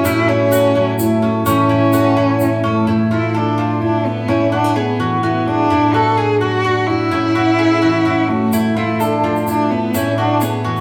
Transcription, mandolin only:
0.05 C#4
0.29 E4
0.52 F#4
0.75 E4
1.22 C#4
1.46 C#4
1.69 E4
1.93 F#4
2.17 E4
2.64 C#4
2.87 E4
3.11 F4
3.34 A4
3.58 F4
4.28 E4
4.52 F#4
4.76 G#4
5.00 F#4
5.23 F#4
5.70 E4
5.94 F#4
6.18 G#4
6.41 F#4
6.64 F#4
7.11 E4
7.35 F#4
7.59 G#4
7.82 F#4
8.05 F#4
8.53 E4
8.76 F4
9.00 A4
9.24 F4
9.94 E4
10.18 F#4
10.41 G#4
10.64 F#4

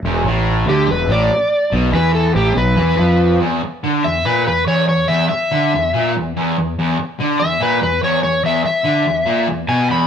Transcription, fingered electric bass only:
0.02 E1
0.24 A1
0.66 D2
0.88 E1
1.07 A1
1.72 B1
1.92 E2
2.34 A1
2.56 B1
2.77 E2
2.98 F2

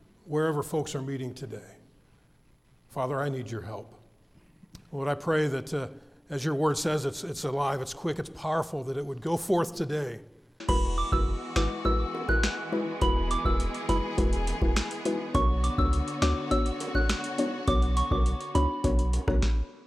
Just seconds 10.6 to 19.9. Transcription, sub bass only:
10.69 E1
11.12 F#1
11.56 G#1
13.02 E1
13.45 E1
13.89 F#1
14.18 E1
14.62 E1
15.35 B1
15.78 C#2
16.22 D2
17.68 B1
18.11 B1
18.55 C#2
18.84 B1
19.28 B1

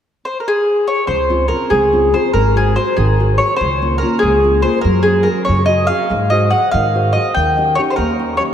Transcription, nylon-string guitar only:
1.08 C#3
1.29 C4 C#4 F4
1.49 C4 C#4 F4
1.71 G#3
1.92 C4 C#4 F4
2.13 C4 C#4 F4
2.34 G#3
2.56 F#4 G#4 C5
2.76 F#4 G#4 C5
2.97 D#3
3.20 F#4 G#4 C5
3.39 F#4 G#4 C5
3.61 C#3
3.82 A#3 C#4 F4
4.01 A#3 C#4 F4
4.22 G#3
4.44 A#3 C#4 F4
4.64 A#3 C#4 F4
4.85 F#3
5.05 C#4 F#4 G#4
5.26 C#4 F#4 G#4
5.48 C#3
5.68 C#4 F#4 G#4
5.89 C#4 F#4 G#4
6.10 G#3
6.31 F#4 G#4 C5
6.52 F#4 G#4 C5
6.74 D#3
6.95 F#4 G#4 C5
7.15 F#4 G#4 C5
7.36 D#3
7.57 C#4 D#4 G4
7.78 C#4 D#4 G4
7.98 A#3
8.19 C#4 D#4 G4
8.39 C#4 D#4 G4

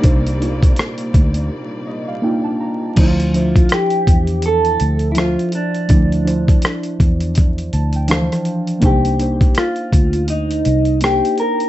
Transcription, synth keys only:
Already playing: D4 D#4 C5
0.00 A#3 D4 D#4
0.05 C5
0.39 A#3 D4 D#4 F4
1.87 D#5
2.08 F5
2.22 A#3 D4 D#4 F4 G5
2.44 A5
2.60 A#5
2.96 F3 D4 E4 C5
3.33 F3 D4 C5 E5
5.15 F3 D4 C5 E5
5.89 F3 D4 E4 D5
6.24 F3 D4 E4 C5
7.73 A5
7.96 G5
8.07 E3 F3 D4 C5 F5
8.80 A#3 D4 D#4 C5
9.19 A#3 D4 D#4 C5
11.02 A#3 D4 D#4 C5

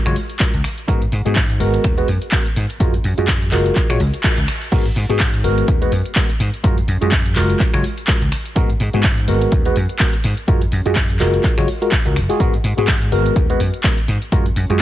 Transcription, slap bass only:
0.06 F#1
0.54 C#2
0.88 G#2
1.12 G#2
1.26 G#2
1.60 G#1
1.84 D#2
2.08 F#2
2.56 G#2
2.80 F#2
3.04 F#2
3.18 F#2
3.52 F#1
3.90 A#2
4.00 C#2
4.38 C#2
4.72 G#2
4.96 G#2
5.10 G#2
5.44 G#1
5.68 D#2
5.92 F#2
6.40 G#2
6.64 F#2
6.88 F#2
7.02 F#2
7.36 F#1
7.74 F#1
8.22 C#2
8.56 G#2
8.80 G#2
8.94 G#2
9.28 G#1
9.52 D#2
9.76 F#2
10.24 G#2
10.48 F#2
10.72 F#2
10.86 F#2
11.20 F#1
11.58 F#1
12.06 C#2
12.16 F#1
12.40 G#2
12.64 G#2
12.78 G#2
13.12 G#1
13.36 D#2
13.60 F#2
14.08 G#2
14.32 F#2
14.56 F#2
14.70 F#2

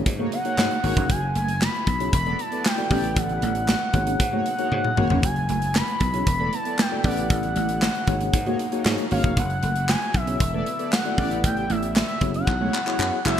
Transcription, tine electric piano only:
Already playing: A#3 D#4 F#4 G#4 C#5
0.19 A#3 D#4 F#4 G#4 C#5
0.45 A#3 D#4 F#4 G#4 C#5
0.58 A#3 D#4 F#4 G#4 C#5
0.83 A#3 D#4 F#4 G#4 C#5
0.96 A#3 D#4 F#4 G#4 C#5
2.00 B3 E4 F#4 G#4 C#5
2.77 B3 E4 F#4 A4 D5
2.90 B3 E4 G4 A4 D5
3.94 A#3 D#4 F#4 G#4 C#5
4.33 A#3 D#4 F#4 G#4 C#5
4.58 A#3 D#4 F#4 G#4 C#5
4.71 A#3 D#4 F#4 G#4 C#5
4.97 A#3 D#4 F#4 G#4 C#5
5.10 A#3 D#4 G#4 C#5
6.13 B3 E4 F#4 G#4 C#5
6.91 B3 E4 F#4 A4 D5
7.04 B3 E4 G4 A4 D5
8.08 A#3 D#4 F#4 G#4 C#5
8.46 A#3 D#4 F#4 G#4 C#5
8.72 A#3 D#4 F#4 G#4 C#5
8.85 A#3 D#4 F#4 G#4 C#5
9.11 A#3 D#4 F#4 G#4 C#5
9.24 A#3 D#4 F#4 G#4 C#5
10.27 B3 E4 F#4 G#4 C#5
11.05 B3 E4 F#4 A4 D5
11.18 B3 E4 G4 A4 D5
12.21 B3 E4 F#4 G#4 C#5
12.60 B3 E4 F#4 G#4 C#5
12.86 B3 E4 F#4 G#4 C#5
12.99 B3 E4 F#4 G#4 C#5
13.25 B3 E4 F#4 G#4 C#5

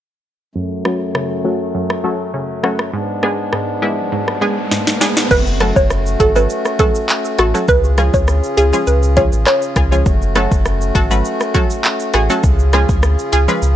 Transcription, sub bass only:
5.31 F#1
5.76 F#1
6.20 G#1
7.39 A1
7.68 C#2
8.14 D2
8.58 C#2
8.87 C#2
9.33 A1
9.76 C#2
10.06 F#1
10.52 F#1
10.95 G#1
12.14 A1
12.44 C#2
12.89 D2
13.33 C#2
13.62 C#2

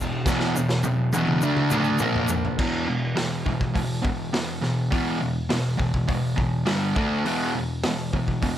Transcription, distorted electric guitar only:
Already playing: E2 B2
0.26 E2 B2 E3
0.56 E2 B2
0.85 E2 B2
1.14 E2 B2 E3
1.43 D3 A3 D4
1.70 D3 A3 D4
2.01 A#2 F3 A#3
2.30 A#2 F3
2.58 E2 B2 E3
2.88 E2 B2
3.16 E2 B2
3.46 E2 B2
3.74 E2 B2
4.03 E2 B2
4.33 E2 B2
4.62 E2 B2
4.91 E2 B2 E3
5.21 E2 B2
5.49 E2 B2
5.78 E2 B2
6.08 E2 B2
6.36 E2 B2
6.65 G2 D3 G3
6.94 D3 A3 D4
7.25 E2 B2 E3
7.55 E2 B2
7.85 E2 B2
8.13 E2 B2
8.42 E2 B2

